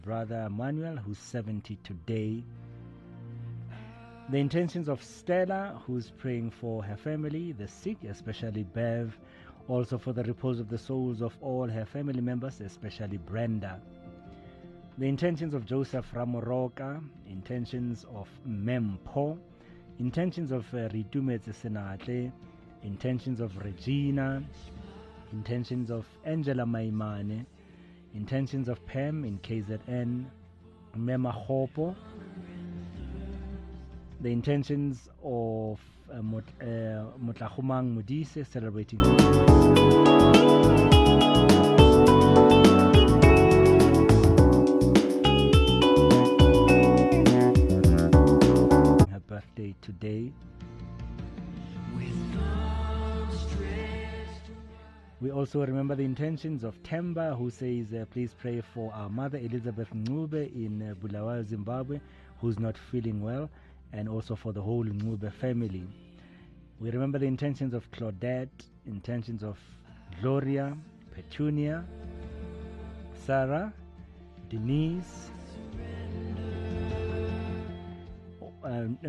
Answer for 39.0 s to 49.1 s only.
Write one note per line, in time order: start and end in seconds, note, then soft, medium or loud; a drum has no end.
39.00 39.11 B1 medium
39.00 39.46 D3 medium
39.00 43.19 B3 medium
39.00 39.49 C#4 medium
39.00 39.48 D4 medium
39.00 39.44 F#4 medium
39.00 39.49 F#4 medium
39.00 39.76 A4 loud
39.00 39.50 B4 medium
39.00 39.44 C#5 medium
39.04 closed hi-hat medium
39.04 shaker soft
39.19 39.41 F#1 medium
39.19 snare loud
39.19 closed hi-hat medium
39.19 tambourine medium
39.19 shaker medium
39.33 closed hi-hat medium
39.33 shaker medium
39.48 39.91 F#1 loud
39.48 43.19 D3 medium
39.48 41.76 G#3 medium
39.48 39.97 B3 medium
39.48 39.97 D4 medium
39.48 41.76 E4 medium
39.48 39.97 E4 medium
39.48 39.98 G#4 medium
39.48 kick loud
39.48 open hi-hat medium
39.48 shaker medium
39.62 closed hi-hat medium
39.62 shaker medium
39.76 40.05 B4 loud
39.76 closed hi-hat medium
39.76 shaker medium
39.91 closed hi-hat medium
39.91 shaker soft
40.05 41.04 B3 medium
40.05 41.04 D4 medium
40.05 41.04 E4 medium
40.05 41.04 G#4 medium
40.05 40.34 C#5 loud
40.05 closed hi-hat medium
40.19 40.31 F#1 loud
40.19 closed hi-hat medium
40.19 shaker soft
40.34 40.76 B4 loud
40.34 snare loud
40.34 closed hi-hat medium
40.34 tambourine medium
40.34 shaker medium
40.48 closed hi-hat soft
40.48 shaker medium
40.63 40.85 G#1 loud
40.63 closed hi-hat medium
40.63 shaker soft
40.76 40.88 A4 loud
40.76 closed hi-hat soft
40.76 shaker medium
40.92 41.20 G#4 loud
40.92 kick medium
40.92 closed hi-hat loud
40.92 shaker medium
41.06 41.17 C#2 medium
41.06 closed hi-hat medium
41.06 shaker soft
41.21 41.79 G#4 loud
41.21 closed hi-hat medium
41.21 shaker soft
41.35 41.46 B1 medium
41.35 closed hi-hat medium
41.35 shaker medium
41.49 41.60 F#2 loud
41.49 snare loud
41.49 closed hi-hat loud
41.49 tambourine medium
41.49 shaker medium
41.63 closed hi-hat medium
41.63 shaker medium
41.78 41.89 F#1 medium
41.78 44.36 A3 medium
41.78 42.28 B3 medium
41.78 42.28 D4 medium
41.78 44.35 F#4 medium
41.78 42.28 F#4 medium
41.78 42.06 A4 medium
41.78 42.28 A4 medium
41.78 kick loud
41.78 open hi-hat medium
41.78 shaker medium
41.92 42.04 E1 medium
41.92 closed hi-hat medium
41.92 shaker medium
42.06 42.40 F#1 loud
42.06 42.51 B4 loud
42.06 closed hi-hat loud
42.06 shaker medium
42.21 closed hi-hat medium
42.21 shaker soft
42.36 43.23 B3 medium
42.36 43.23 D4 medium
42.36 43.22 F#4 medium
42.36 43.23 A4 medium
42.36 closed hi-hat medium
42.50 42.61 F#1 medium
42.50 42.91 A4 medium
42.50 closed hi-hat medium
42.50 shaker soft
42.64 42.86 F#2 loud
42.64 snare loud
42.64 closed hi-hat medium
42.64 tambourine medium
42.64 shaker medium
42.79 closed hi-hat soft
42.79 shaker soft
42.93 43.02 G#4 medium
42.93 kick medium
42.93 closed hi-hat medium
42.93 shaker soft
43.08 43.19 A1 loud
43.08 closed hi-hat soft
43.08 shaker medium
43.22 43.44 F#1 loud
43.22 44.37 E3 medium
43.22 44.21 C#4 medium
43.22 44.37 C#4 medium
43.22 44.21 E4 medium
43.22 44.21 F#4 medium
43.22 44.06 F#4 medium
43.22 43.29 G#4 medium
43.22 kick loud
43.22 closed hi-hat loud
43.22 shaker medium
43.30 44.25 A4 medium
43.37 closed hi-hat medium
43.37 shaker soft
43.51 43.80 F#1 loud
43.51 closed hi-hat medium
43.51 shaker soft
43.66 closed hi-hat medium
43.66 shaker soft
43.80 44.02 E1 medium
43.80 snare medium
43.80 closed hi-hat loud
43.80 shaker medium
43.94 closed hi-hat medium
43.94 shaker soft
44.09 44.31 A1 medium
44.09 mid tom loud
44.09 open hi-hat medium
44.09 shaker medium
44.23 closed hi-hat medium
44.23 floor tom medium
44.23 shaker medium
44.37 44.60 B1 medium
44.37 45.36 C#4 medium
44.37 45.37 D4 medium
44.37 45.37 F#4 medium
44.37 45.37 B4 medium
44.37 kick medium
44.37 closed hi-hat medium
44.37 shaker medium
44.52 closed hi-hat soft
44.52 shaker soft
44.67 closed hi-hat medium
44.81 44.92 B1 medium
44.81 closed hi-hat soft
44.81 shaker soft
44.95 snare loud
44.95 closed hi-hat medium
44.95 shaker medium
45.10 closed hi-hat soft
45.10 shaker soft
45.24 45.46 C#2 medium
45.24 45.53 G#4 medium
45.24 closed hi-hat medium
45.24 shaker soft
45.38 closed hi-hat soft
45.38 shaker soft
45.53 45.80 A4 medium
45.53 kick medium
45.53 closed hi-hat medium
45.53 shaker medium
45.67 45.79 B1 medium
45.67 closed hi-hat medium
45.67 shaker soft
45.82 46.31 C#4 medium
45.82 46.31 D4 medium
45.82 46.32 F#4 medium
45.82 46.36 B4 medium
45.82 46.32 B4 medium
45.82 closed hi-hat medium
45.82 shaker soft
45.96 46.07 D2 medium
45.96 closed hi-hat medium
45.96 shaker soft
46.11 46.22 B2 medium
46.11 snare medium
46.11 closed hi-hat medium
46.11 shaker medium
46.25 closed hi-hat medium
46.25 shaker soft
46.39 46.51 D2 medium
46.39 46.64 C#4 medium
46.39 46.65 D4 medium
46.39 46.65 F#4 medium
46.39 46.69 B4 medium
46.39 46.65 B4 medium
46.39 kick medium
46.39 closed hi-hat medium
46.39 shaker soft
46.54 46.65 A1 medium
46.54 closed hi-hat soft
46.54 shaker soft
46.68 47.01 B1 medium
46.68 47.67 C#4 medium
46.68 47.67 D4 medium
46.68 47.22 F#4 medium
46.68 47.68 F#4 medium
46.68 47.68 B4 medium
46.68 closed hi-hat medium
46.68 shaker medium
46.83 closed hi-hat soft
46.83 shaker soft
46.97 closed hi-hat medium
47.12 47.23 B1 medium
47.12 closed hi-hat soft
47.12 shaker soft
47.26 47.48 B2 medium
47.26 snare loud
47.26 closed hi-hat medium
47.26 shaker medium
47.40 closed hi-hat soft
47.40 shaker soft
47.55 kick medium
47.55 closed hi-hat medium
47.55 shaker soft
47.69 47.80 F#2 medium
47.69 closed hi-hat soft
47.69 shaker soft
47.84 48.06 E2 medium
47.84 kick medium
47.84 closed hi-hat medium
47.84 shaker medium
47.98 closed hi-hat medium
47.98 shaker soft
48.13 48.35 D2 medium
48.13 48.62 C#4 medium
48.13 48.62 D4 medium
48.13 48.62 F#4 medium
48.13 48.63 B4 medium
48.13 kick medium
48.13 closed hi-hat medium
48.13 shaker soft
48.27 closed hi-hat medium
48.27 shaker soft
48.41 48.64 B1 medium
48.41 snare loud
48.41 closed hi-hat medium
48.41 shaker medium
48.56 closed hi-hat soft
48.56 shaker soft
48.70 48.92 D2 medium
48.70 48.95 C#4 medium
48.70 48.95 D4 medium
48.70 48.96 F#4 medium
48.70 48.96 B4 medium
48.70 closed hi-hat medium
48.70 shaker soft
48.85 closed hi-hat medium
48.85 shaker soft
48.99 49.06 E1 medium
48.99 49.06 G#3 medium
48.99 49.06 B3 medium
48.99 49.06 E4 medium
48.99 49.06 G#4 medium
48.99 kick medium
48.99 closed hi-hat medium
48.99 shaker medium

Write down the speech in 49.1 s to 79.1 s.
her birthday today. We also remember the intentions of Temba, who says, uh, Please pray for our mother Elizabeth Ncube in uh, Bulawayo, Zimbabwe, who's not feeling well, and also for the whole Ncube family. We remember the intentions of Claudette, intentions of Gloria, Petunia, Sarah, Denise, uh,